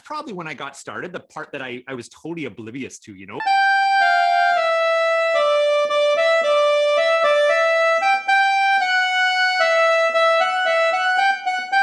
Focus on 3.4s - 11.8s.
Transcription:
bandoneon
3.46 G5
4.01 F5
4.56 E5
5.35 D5
5.90 D5
6.17 E5
6.44 D5
6.97 E5
7.24 D5
7.49 E5
8.02 G5
8.28 G5
8.81 F#5
9.60 E5
10.14 E5
10.40 F#5
10.66 E5
10.93 F#5
11.18 G5
11.46 F#5
11.72 G5

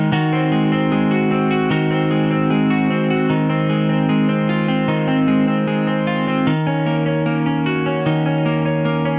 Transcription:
clean electric guitar
Already playing: D#3 G#3
0.12 D#3 F#4
0.33 C4
0.52 G#3
0.72 C4
0.92 G#3
1.11 F#4
1.31 C4
1.51 F#4
1.70 D#3 F#4
1.91 C4
2.11 G#3
2.31 C4
2.50 G#3
2.70 F#4
2.90 C4
3.11 F#4
3.30 D#3
3.50 C4
3.70 G#3
3.89 C4
4.09 G#3
4.29 C4
4.49 F4
4.68 C4
4.88 D#3
5.08 C4
5.28 G#3
5.47 C4
5.67 G#3
5.87 C4
6.07 F4
6.28 C4
6.47 D#3
6.67 C#4
6.86 A#3
7.06 C#4
7.26 A#3
7.46 C#4
7.66 F#4
7.86 C#4
8.06 D#3
8.26 C#4
8.46 A#3
8.65 C#4
8.85 A#3
9.05 C#4

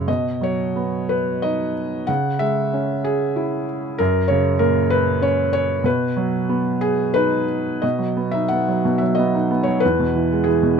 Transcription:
felt piano
0.08 B2 D#5
0.41 F#3 C#5
0.76 B3
1.09 B4
1.42 D#4 D#5
2.07 C#3 F#5
2.39 G#3 E5
2.73 C#4
3.04 G#4
3.36 E4
3.98 F#2 A#4
4.28 C#3 C#5
4.59 A#2 A#4
4.90 B4
5.22 C#4 C#5
5.53 C#5
5.84 B2 B4
6.17 F#3
6.49 B3
6.81 G#4
7.14 D#4 B4
7.82 B2 D#5
7.99 F#3
8.17 B3
8.31 D#4 E5
8.48 B3 F#5
8.68 F#3
8.85 B2
8.98 F#3 E5
9.15 D#5
9.19 B3
9.35 D#4
9.51 B3
9.63 C#5
9.67 F#3
9.80 B4
9.85 E2
9.99 B2
10.15 E3
10.32 G#3
10.44 E3 G#4
10.63 B2

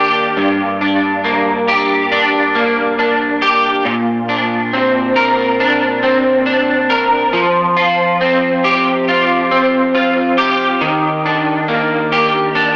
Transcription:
clean electric guitar
Already playing: D#3 A#3 D4 G4
0.37 G2
0.81 D4
1.24 A#3
1.68 G4
2.12 D4
2.55 A#3
2.99 D4
3.42 G4
3.85 A#2
4.29 D4
4.73 C4
5.16 A#4
5.60 D4
6.03 C4
6.46 D4
6.90 A#4
7.33 F3
7.77 F4
8.21 C4
8.64 G4
9.08 F4
9.51 C4
9.95 F4
10.38 G4
10.81 D#3
11.26 D4
11.68 A#3
12.12 G4
12.55 D4

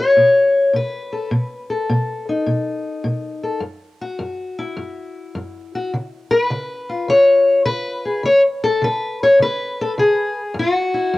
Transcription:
steel-string acoustic guitar
Already playing: B2 A3 F#4
0.00 C#5
0.17 B2
0.73 B2 B4
1.13 A4
1.31 B2
1.70 A4
1.89 B2
2.29 D#4
2.46 B2
3.04 B2
3.43 A4
3.60 F#2
4.01 F#4
4.19 F#2
4.59 E4
4.77 F#2
5.35 F#2
5.75 F#4
5.94 C#3
6.31 B4
6.50 C#3
6.89 F4
7.08 C#3 C#5
7.65 C#3 B4
8.05 G#4
8.23 C#3 C#5
8.64 A4
8.82 C#3 B4
9.23 C#5
9.39 C#3 B4
9.81 A4
9.98 C#3 G#4
10.54 F#2
10.59 F#4
10.94 E4
11.14 F#2

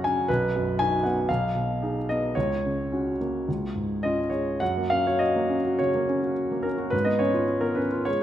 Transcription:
grand piano
Already playing: F#2 C#3 C#4 F#4 F#5 A#5
0.04 C#4 G#5
0.28 B1 B4
0.56 F#2
0.79 D#4 F#4 G#5
1.03 B3 F#5
1.29 B1 F5
1.55 B2
1.82 D#4 G#4
2.09 B3 D#5
2.35 C#2 C#5
2.65 C#3
2.92 C#4 F#4
3.20 A#3
3.48 C#2
3.75 G#2
4.03 C#4 F4 D#5
4.30 G#3 C#5
4.60 F#2 F#5
4.77 A#3
4.90 C#4 F5
5.07 F#4 C#5
5.19 D#5
5.36 A#3
5.50 C#4
5.65 F#4
5.79 C#3 C#5
5.95 A#3
6.09 C#4
6.23 F#4
6.52 A#3
6.63 C#4 A#4
6.78 F#4
6.90 G#2 B4
7.05 B3 D#5
7.19 C#4 C#5
7.34 F4
7.61 B3 A#4
7.75 C#4 B4
7.92 F4
8.05 G#3 C#5

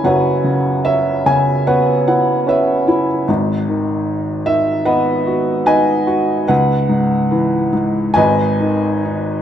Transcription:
felt piano
Already playing: B3 C#4 E4 B4 C#5 F#5 G#5
0.04 F#1 F#2 B4 C#5 F#5
0.44 C#3
0.85 C#4 E5
1.26 C#3 G#5
1.67 B3 B4 C#5 F#5
2.08 E4 F#5
2.47 C#4 B4 C#5 E5
2.88 E4
3.28 G#1 G#2
3.68 D#3
4.46 D#3 E5
4.85 B3 B4 D#5 F#5
5.27 F#4
5.66 D#4 B4 D#5 G#5
6.07 F#4
6.48 C#2 B4 F#5
6.89 G#2
7.31 E3
7.73 G#2
8.14 G#1 G#2 B4 D#5 G#5
8.60 D#3
9.05 D#4

